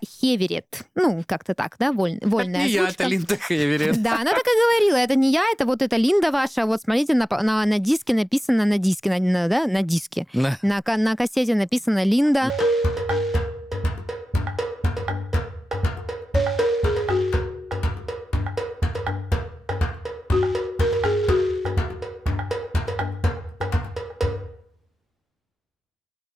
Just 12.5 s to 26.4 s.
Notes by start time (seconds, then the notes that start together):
Already playing: C#5
12.59 A#4, cowbell
12.84 bombo rim, bombo low, djembe slap
12.97 cowbell, djembe tone
13.09 A#4, bombo rim, djembe slap, djembe bass
13.34 bombo rim, bombo low, cowbell, djembe slap
13.72 cowbell, djembe bass
13.84 bombo low, djembe slap
13.98 djembe slap, djembe tone
14.09 cowbell
14.34 bombo low, djembe slap, djembe bass
14.47 bombo rim
14.59 cowbell, djembe slap
14.84 bombo low, djembe slap
14.97 cowbell, djembe slap, djembe tone
15.08 bombo rim, djembe bass
15.21 bombo rim
15.33 bombo low, cowbell, djembe slap
15.71 bombo rim, cowbell, djembe slap, djembe bass
15.83 bombo rim, bombo low, djembe slap
15.97 djembe tone
16.09 bombo rim, cowbell, djembe slap
16.22 djembe slap
16.34 C#5, bombo low, djembe slap, djembe bass
16.46 bombo rim
16.59 A#4, cowbell
16.83 G#4, bombo rim, bombo low, djembe slap
16.96 cowbell, djembe tone
17.09 F#4, bombo rim, djembe slap, djembe bass
17.33 bombo rim, bombo low, cowbell, djembe slap
17.71 bombo rim, cowbell, djembe bass
17.83 bombo low, djembe slap
17.97 djembe slap, djembe tone
18.08 cowbell
18.33 bombo low, djembe slap, djembe bass
18.46 bombo rim
18.57 cowbell
18.82 bombo rim, bombo low, djembe slap
18.95 cowbell, djembe tone
19.07 bombo rim, djembe slap, djembe bass
19.32 bombo rim, bombo low, cowbell, djembe slap
19.69 bombo rim, cowbell, djembe bass
19.81 bombo low, djembe slap
19.94 djembe slap
20.05 cowbell
20.30 F#4, bombo low, djembe slap, djembe bass
20.43 bombo rim
20.55 cowbell
20.79 A#4, bombo rim, bombo low, djembe slap
20.92 cowbell, djembe tone
21.04 G#4, bombo rim, djembe slap, djembe bass
21.23 G#4
21.28 F#4, bombo rim, bombo low, cowbell, djembe slap
21.65 bombo rim, cowbell, djembe bass
21.77 bombo low, djembe slap
21.90 djembe slap, djembe tone
22.02 cowbell
22.26 bombo rim, bombo low, djembe slap, djembe bass
22.39 bombo rim
22.50 bombo rim, cowbell, djembe slap
22.63 bombo rim
22.74 bombo low, djembe slap
22.87 cowbell, djembe tone
22.99 bombo rim, djembe bass
23.12 djembe slap
23.24 bombo low, cowbell, djembe slap
23.37 bombo rim
23.49 djembe slap
23.60 bombo rim, cowbell, djembe bass
23.72 bombo low, djembe slap
23.84 bombo rim, djembe tone
23.96 cowbell
24.10 bombo rim
24.21 bombo low, cowbell, djembe bass